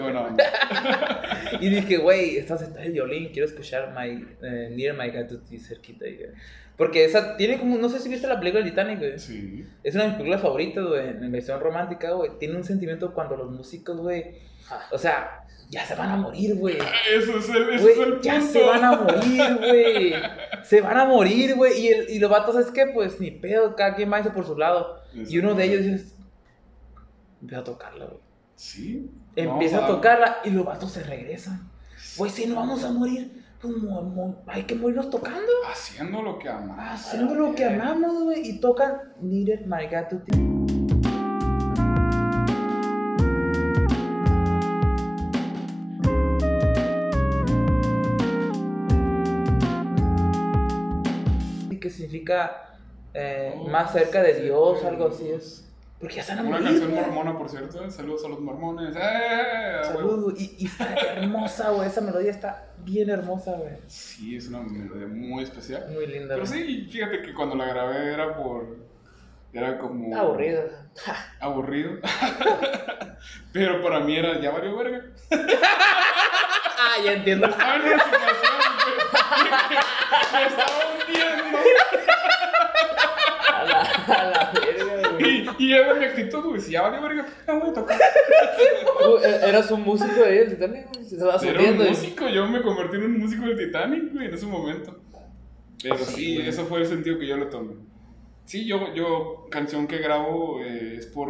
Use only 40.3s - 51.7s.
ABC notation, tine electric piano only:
X:1
M:4/4
L:1/8
Q:"Swing 16ths" 1/4=84
K:Dblyd
V:1 name="Tine electric piano"
[A,CDEF]4 [A,B,C=DF]4 | [F,B,CDF]3 [F,A,CEg]4- [F,A,CEg] | [F,CDEA]4 [F,A,B,C=D]4 | [F,B,CDG]3 [F,A,CEg]4- [F,A,CEg] |]